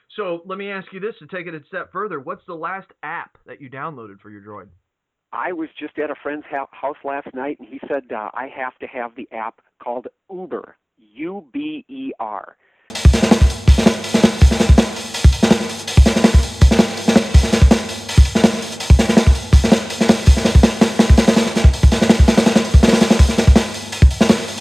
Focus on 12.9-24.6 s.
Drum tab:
HH |o---o---o---o---o---o---o---o---|o---o---o---o---o---o---o---o-x-|o---o---o---o---o---o---o---o---|o---o---o---o---o---o---o---o-x-|
SD |----o-o-o---------o-o-----o-o---|--o-o---o-------------o-o-o-----|----o-o-o---------o-o-o---o-o---|--o-o---o-------------o-o-o-----|
BD |--o-------o-----o---------------|o-----o-----------o-------------|--o-------o-----o---------------|o-----o-----------o-------------|

HH |o---o---o---o---o---o---o---o---|o---o---o---o---o---o-o-o---o---|o---o---o---o-o-o-o-o---ooo-o-o-|o---o---o---o---o---o---o---o---|
SD |----o-o-o---------o-o-----o-o---|--o-o---o---o---o---o-o-o-o-o---|----o-o-o---o-o-o-o-----ooo-o-o-|--o-o---o-------------o-o-o-----|
BD |--o-------o-----o---------------|o-----o-----------o-----------o-|--o-------o-----------o---------|o-----o-----------o-------------|